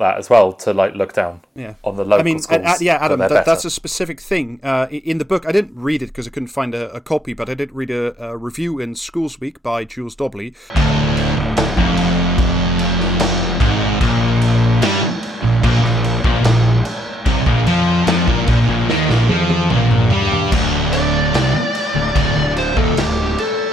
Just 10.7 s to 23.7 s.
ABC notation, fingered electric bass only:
X:1
M:4/4
L:1/16
Q:1/4=74
K:Bb
V:1 name="Fingered electric bass" clef=bass
D,,,3 D,,, D,,, F,,,8- F,,, ^G,,,2 | B,,,4 G,, z2 B,,, B,,, B,,,2 B,,, B,,,2 z2 | C,, B,,, F,,2 F,, B,,, B,,, B,,, E,, B,,, F,,2 B,,,2 G,,2 | D,,,4 C,, z2 D,,, D,,, D,,,2 E,,, D,,,2 z2 |]